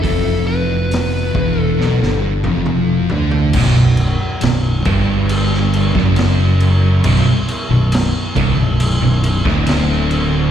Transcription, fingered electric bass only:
\new Staff \with { instrumentName = "Fingered electric bass" } { \clef bass \time 4/4 \key b \minor \tempo 4 = 68 eis,,4. e,,8 b,,16 g,,8 eis,,8. d,8 | b,,,16 b,,,8 r16 b,,,8 g,,4~ g,,16 fis,,4~ fis,,16 | b,,,16 r8 b,,,8 r16 c,,16 b,,,8 b,,,8 d,,4~ d,,16 | }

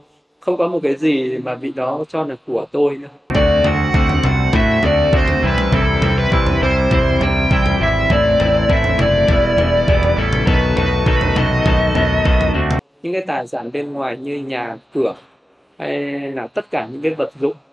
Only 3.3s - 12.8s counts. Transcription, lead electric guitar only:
\new Staff \with { instrumentName = "Lead electric guitar" } { \time 4/4 \key b \phrygian \tempo 4 = 101 d''8 fis''4 fis''8 e''8 d''8 c''8 b'8 | a'8. b'8. c''4 g''4 e''8 | d''4 e''8 d''2 a'8 | b'8 b'4 dis''2 r8 | }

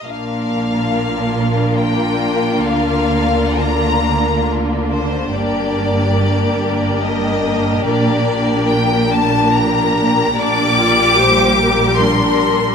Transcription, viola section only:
\new Staff \with { instrumentName = "Viola section" } { \time 3/4 \key bes \major \tempo 4 = 72 << { d'2.~ | d'2. | d'2.~ | d'2. |
\key g \minor d'8 f'8 g'4 d'4 | } \\ { bes2.~ | bes2. | bes2.~ | bes2. |
bes4 g2 | } >> }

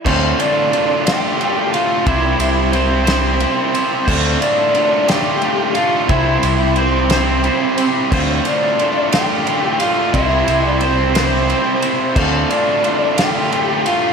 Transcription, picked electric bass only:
\new Staff \with { instrumentName = "Picked electric bass" } { \clef bass \time 6/8 \key d \minor \tempo 4. = 59 d,8 r2 r8 | c,8 c,2 r8 | d,8 r2 r8 | c,8 c,2 r8 |
d,8 r2 r8 | c,8 c,2 r8 | d,8 r2 r8 | }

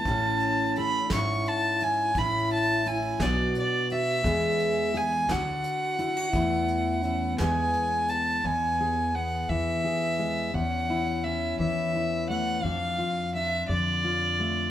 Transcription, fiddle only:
\new Staff \with { instrumentName = "Fiddle" } { \time 6/8 \key e \mixolydian \tempo 4. = 57 a''4 b''8 cis'''8 a''8 gis''8 | b''8 a''8 gis''8 d''8 d''8 e''8~ | e''4 gis''8 fis''4.~ | fis''4. gis''4 a''8 |
gis''4 fis''8 e''4. | fis''4 e''8 e''4 fis''8 | f''4 e''8 d''4. | }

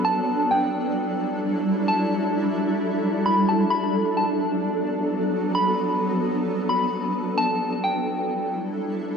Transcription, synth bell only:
\new Staff \with { instrumentName = "Synth bell" } { \time 4/4 \key e \minor \tempo 4 = 131 a''4 g''2 r4 | a''4 r2 b''8 a''8 | b''4 a''2 r4 | b''4 r4. b''4. |
a''4 g''2 r4 | }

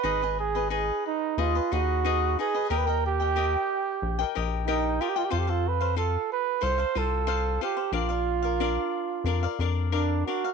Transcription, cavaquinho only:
\new Staff \with { instrumentName = "Cavaquinho" } { \time 4/4 \key aes \dorian \tempo 4 = 91 <ees' aes' ces'' ees''>16 <aes' ces'' ees''>8 <aes' ces'' ees''>16 <ees' aes' ces'' ees''>4 <ees' aes' ces'' ees''>16 <aes' ces'' ees''>16 <ees' aes' ces'' ees''>8 <ees' aes' ces'' ees''>8 <ees' aes' ces'' ees''>16 <aes' ces'' ees''>16 | <g' bes' ees'' g''>16 <bes' ees'' g''>8 <bes' ees'' g''>16 <g' bes' ees'' g''>4~ <g' bes' ees'' g''>16 <bes' ees'' g''>16 <g' bes' ees'' g''>8 <g' bes' ees'' g''>8 <g' bes' ees'' g''>16 <bes' ees'' g''>16 | <f' a' c'' f''>16 <a' c'' f''>8 <a' c'' f''>16 <f' a' f''>4 <f' a' c'' f''>16 <a' c'' f''>16 <f' a' c'' f''>8 <f' a' c'' f''>8 <f' a' c'' f''>16 <a' c'' f''>16 | <d' bes' d'' f''>16 <bes' d'' f''>8 <bes' d'' f''>16 <d' bes' d'' f''>4 <d' bes' d'' f''>16 <bes' d'' f''>16 <d' bes' d'' f''>8 <d' bes' d'' f''>8 <d' bes' d'' f''>16 <bes' d'' f''>16 | }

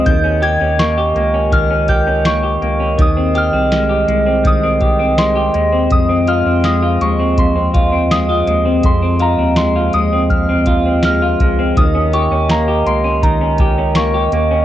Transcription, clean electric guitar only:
\new Staff \with { instrumentName = "Clean electric guitar" } { \time 4/4 \key f \minor \tempo 4 = 82 ees16 des'16 g'16 des'16 bes16 g'16 bes16 des'16 ees16 des'16 g'16 des'16 bes16 g'16 bes16 des'16 | ees16 c'16 g'16 c'16 aes16 g'16 aes16 c'16 ees16 c'16 g'16 c'16 aes16 g'16 aes16 c'16 | f,16 c'16 f'16 c'16 aes16 f'16 aes16 c'16 f,16 c'16 f'16 c'16 aes16 f'16 aes16 c'16 | f,16 c'16 f'16 c'16 aes16 f'16 aes16 c'16 f,16 c'16 f'16 c'16 aes16 f'16 aes16 c'16 |
ees16 des'16 g'16 des'16 bes16 g'16 bes16 des'16 ees16 des'16 g'16 des'16 bes16 g'16 bes16 des'16 | }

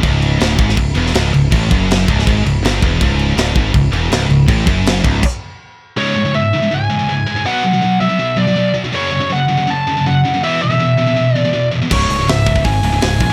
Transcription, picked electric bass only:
\new Staff \with { instrumentName = "Picked electric bass" } { \clef bass \time 4/4 \key cis \phrygian \tempo 4 = 162 cis,,4 d,,8 gis,,8 cis,,8 e,,8 cis,,8 cis,,8 | a,,8 fis,,4 cis,,8 gis,,8 cis,,8 g,,8 e,,8 | cis,,4 d,,8 gis,,8 cis,,8 e,,8 cis,,8 cis,,8 | a,,8 fis,,4 cis,,8 r2 |
r1 | r1 | r1 | r1 |
cis,,8 cis,,8 cis,,8 cis,,8 gis,,8 cis,,8 cis,,8 ais,,8 | }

